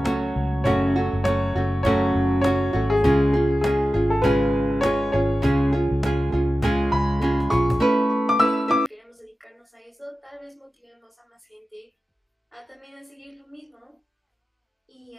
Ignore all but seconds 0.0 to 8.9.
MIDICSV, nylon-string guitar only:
0, 0, Header, 1, 2, 480
1, 0, Start_track
1, 0, Key_signature, 3, "minor"
1, 0, Tempo, 596421
1, 528, Time_signature, 4, 2, 24, 8
1, 7131, End_track
2, 0, Start_track
2, 0, Title_t, "Nylon-string guitar"
2, 0, Program_c, 0, 24
2, 36, Note_on_c, 0, 54, 54
2, 42, Note_on_c, 0, 57, 58
2, 51, Note_on_c, 0, 61, 62
2, 56, Note_on_c, 0, 66, 60
2, 522, Note_off_c, 0, 54, 0
2, 523, Note_off_c, 0, 57, 0
2, 524, Note_on_c, 0, 42, 72
2, 526, Note_off_c, 0, 66, 0
2, 530, Note_on_c, 0, 49, 67
2, 531, Note_on_c, 0, 54, 70
2, 532, Note_off_c, 0, 61, 0
2, 533, Note_on_c, 0, 57, 74
2, 536, Note_on_c, 0, 61, 72
2, 536, Note_on_c, 0, 66, 73
2, 761, Note_off_c, 0, 66, 0
2, 766, Note_off_c, 0, 42, 0
2, 769, Note_off_c, 0, 49, 0
2, 770, Note_off_c, 0, 54, 0
2, 770, Note_off_c, 0, 61, 0
2, 770, Note_on_c, 0, 66, 48
2, 771, Note_off_c, 0, 57, 0
2, 779, Note_on_c, 0, 61, 45
2, 786, Note_on_c, 0, 57, 44
2, 794, Note_on_c, 0, 54, 37
2, 999, Note_off_c, 0, 54, 0
2, 1009, Note_off_c, 0, 57, 0
2, 1009, Note_on_c, 0, 54, 51
2, 1010, Note_off_c, 0, 66, 0
2, 1011, Note_off_c, 0, 61, 0
2, 1018, Note_on_c, 0, 57, 53
2, 1021, Note_on_c, 0, 61, 60
2, 1032, Note_on_c, 0, 66, 56
2, 1242, Note_off_c, 0, 66, 0
2, 1245, Note_off_c, 0, 61, 0
2, 1249, Note_off_c, 0, 54, 0
2, 1252, Note_on_c, 0, 66, 49
2, 1254, Note_off_c, 0, 57, 0
2, 1255, Note_on_c, 0, 61, 41
2, 1267, Note_on_c, 0, 57, 42
2, 1271, Note_on_c, 0, 54, 34
2, 1486, Note_off_c, 0, 54, 0
2, 1488, Note_on_c, 0, 42, 76
2, 1489, Note_off_c, 0, 57, 0
2, 1489, Note_off_c, 0, 61, 0
2, 1491, Note_off_c, 0, 66, 0
2, 1495, Note_on_c, 0, 49, 75
2, 1495, Note_on_c, 0, 54, 73
2, 1499, Note_on_c, 0, 57, 77
2, 1499, Note_on_c, 0, 61, 82
2, 1500, Note_on_c, 0, 66, 78
2, 1951, Note_off_c, 0, 54, 0
2, 1960, Note_on_c, 0, 54, 57
2, 1961, Note_off_c, 0, 57, 0
2, 1970, Note_off_c, 0, 42, 0
2, 1971, Note_off_c, 0, 61, 0
2, 1971, Note_on_c, 0, 57, 53
2, 1973, Note_off_c, 0, 49, 0
2, 1973, Note_off_c, 0, 66, 0
2, 1974, Note_on_c, 0, 61, 62
2, 1982, Note_on_c, 0, 66, 71
2, 2188, Note_off_c, 0, 66, 0
2, 2198, Note_off_c, 0, 61, 0
2, 2198, Note_on_c, 0, 66, 52
2, 2203, Note_off_c, 0, 57, 0
2, 2206, Note_off_c, 0, 54, 0
2, 2208, Note_on_c, 0, 61, 46
2, 2213, Note_on_c, 0, 57, 45
2, 2218, Note_on_c, 0, 54, 40
2, 2442, Note_off_c, 0, 61, 0
2, 2444, Note_off_c, 0, 54, 0
2, 2445, Note_off_c, 0, 66, 0
2, 2446, Note_on_c, 0, 49, 64
2, 2447, Note_on_c, 0, 56, 75
2, 2448, Note_off_c, 0, 57, 0
2, 2451, Note_on_c, 0, 61, 74
2, 2454, Note_on_c, 0, 65, 79
2, 2455, Note_on_c, 0, 68, 83
2, 2674, Note_off_c, 0, 68, 0
2, 2683, Note_on_c, 0, 68, 51
2, 2686, Note_off_c, 0, 65, 0
2, 2689, Note_off_c, 0, 49, 0
2, 2689, Note_off_c, 0, 56, 0
2, 2691, Note_off_c, 0, 61, 0
2, 2696, Note_on_c, 0, 65, 47
2, 2708, Note_on_c, 0, 61, 45
2, 2926, Note_off_c, 0, 61, 0
2, 2928, Note_off_c, 0, 68, 0
2, 2929, Note_on_c, 0, 56, 52
2, 2934, Note_off_c, 0, 65, 0
2, 2936, Note_on_c, 0, 61, 60
2, 2944, Note_on_c, 0, 65, 61
2, 2947, Note_on_c, 0, 68, 63
2, 3160, Note_off_c, 0, 68, 0
2, 3170, Note_off_c, 0, 56, 0
2, 3170, Note_on_c, 0, 68, 44
2, 3172, Note_off_c, 0, 65, 0
2, 3174, Note_off_c, 0, 61, 0
2, 3182, Note_on_c, 0, 65, 42
2, 3187, Note_on_c, 0, 61, 34
2, 3403, Note_off_c, 0, 61, 0
2, 3408, Note_off_c, 0, 65, 0
2, 3408, Note_on_c, 0, 49, 75
2, 3411, Note_off_c, 0, 68, 0
2, 3412, Note_on_c, 0, 56, 74
2, 3413, Note_on_c, 0, 61, 84
2, 3418, Note_on_c, 0, 65, 77
2, 3422, Note_on_c, 0, 68, 79
2, 3877, Note_off_c, 0, 56, 0
2, 3887, Note_on_c, 0, 56, 59
2, 3888, Note_off_c, 0, 65, 0
2, 3890, Note_off_c, 0, 49, 0
2, 3890, Note_off_c, 0, 61, 0
2, 3893, Note_on_c, 0, 61, 57
2, 3897, Note_off_c, 0, 68, 0
2, 3898, Note_on_c, 0, 65, 58
2, 3908, Note_on_c, 0, 68, 68
2, 4120, Note_off_c, 0, 68, 0
2, 4129, Note_off_c, 0, 56, 0
2, 4130, Note_on_c, 0, 68, 48
2, 4132, Note_off_c, 0, 65, 0
2, 4133, Note_off_c, 0, 61, 0
2, 4141, Note_on_c, 0, 65, 42
2, 4150, Note_on_c, 0, 61, 40
2, 4362, Note_on_c, 0, 49, 73
2, 4364, Note_off_c, 0, 61, 0
2, 4368, Note_off_c, 0, 65, 0
2, 4368, Note_on_c, 0, 56, 63
2, 4371, Note_off_c, 0, 68, 0
2, 4374, Note_on_c, 0, 61, 79
2, 4377, Note_on_c, 0, 65, 73
2, 4379, Note_on_c, 0, 68, 80
2, 4598, Note_off_c, 0, 68, 0
2, 4607, Note_off_c, 0, 49, 0
2, 4608, Note_on_c, 0, 68, 54
2, 4610, Note_off_c, 0, 56, 0
2, 4613, Note_off_c, 0, 61, 0
2, 4614, Note_off_c, 0, 65, 0
2, 4623, Note_on_c, 0, 65, 46
2, 4631, Note_on_c, 0, 61, 40
2, 4850, Note_off_c, 0, 68, 0
2, 4855, Note_off_c, 0, 61, 0
2, 4855, Note_on_c, 0, 56, 53
2, 4857, Note_off_c, 0, 65, 0
2, 4865, Note_on_c, 0, 61, 59
2, 4872, Note_on_c, 0, 65, 67
2, 4877, Note_on_c, 0, 68, 67
2, 5079, Note_off_c, 0, 68, 0
2, 5087, Note_off_c, 0, 65, 0
2, 5089, Note_on_c, 0, 68, 45
2, 5093, Note_off_c, 0, 56, 0
2, 5097, Note_on_c, 0, 65, 42
2, 5098, Note_off_c, 0, 61, 0
2, 5110, Note_on_c, 0, 61, 43
2, 5330, Note_off_c, 0, 68, 0
2, 5333, Note_off_c, 0, 61, 0
2, 5334, Note_off_c, 0, 65, 0
2, 5335, Note_on_c, 0, 49, 83
2, 5338, Note_on_c, 0, 56, 85
2, 5343, Note_on_c, 0, 61, 81
2, 5348, Note_on_c, 0, 65, 93
2, 5349, Note_on_c, 0, 68, 97
2, 5797, Note_off_c, 0, 56, 0
2, 5806, Note_on_c, 0, 56, 70
2, 5812, Note_off_c, 0, 49, 0
2, 5812, Note_off_c, 0, 61, 0
2, 5812, Note_off_c, 0, 65, 0
2, 5815, Note_on_c, 0, 61, 64
2, 5816, Note_off_c, 0, 68, 0
2, 5822, Note_on_c, 0, 65, 63
2, 5825, Note_on_c, 0, 68, 68
2, 6033, Note_off_c, 0, 68, 0
2, 6043, Note_on_c, 0, 68, 51
2, 6045, Note_off_c, 0, 65, 0
2, 6048, Note_off_c, 0, 56, 0
2, 6052, Note_off_c, 0, 61, 0
2, 6055, Note_on_c, 0, 65, 46
2, 6066, Note_on_c, 0, 61, 43
2, 6272, Note_off_c, 0, 61, 0
2, 6278, Note_on_c, 0, 57, 74
2, 6282, Note_on_c, 0, 61, 81
2, 6285, Note_off_c, 0, 65, 0
2, 6285, Note_off_c, 0, 68, 0
2, 6288, Note_on_c, 0, 64, 80
2, 6292, Note_on_c, 0, 71, 86
2, 6750, Note_off_c, 0, 57, 0
2, 6752, Note_off_c, 0, 61, 0
2, 6753, Note_on_c, 0, 57, 63
2, 6760, Note_off_c, 0, 64, 0
2, 6761, Note_off_c, 0, 71, 0
2, 6761, Note_on_c, 0, 61, 58
2, 6769, Note_on_c, 0, 64, 62
2, 6771, Note_on_c, 0, 71, 63
2, 6977, Note_off_c, 0, 71, 0
2, 6986, Note_on_c, 0, 71, 52
2, 6987, Note_off_c, 0, 64, 0
2, 6997, Note_on_c, 0, 64, 50
2, 6999, Note_off_c, 0, 57, 0
2, 7000, Note_off_c, 0, 61, 0
2, 7010, Note_on_c, 0, 61, 46
2, 7131, Note_off_c, 0, 61, 0
2, 7131, Note_off_c, 0, 64, 0
2, 7131, Note_off_c, 0, 71, 0
2, 7131, End_track
0, 0, End_of_file